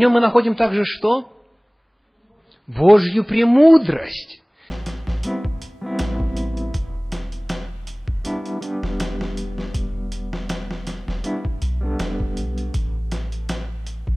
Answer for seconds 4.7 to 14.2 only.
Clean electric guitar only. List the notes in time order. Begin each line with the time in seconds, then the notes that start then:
Already playing: G3 B3 C4 G4
5.24 G3 B3 C4 E4
5.81 G3 B3 C4
5.86 E4
8.24 G3 B3 D4 E4
8.61 G3 B3 D4
8.65 G4
11.24 G3 B3 D4 E4
11.81 G3 B3 D4
11.86 A4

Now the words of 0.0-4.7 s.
нем мы находим также что? Божью премудрость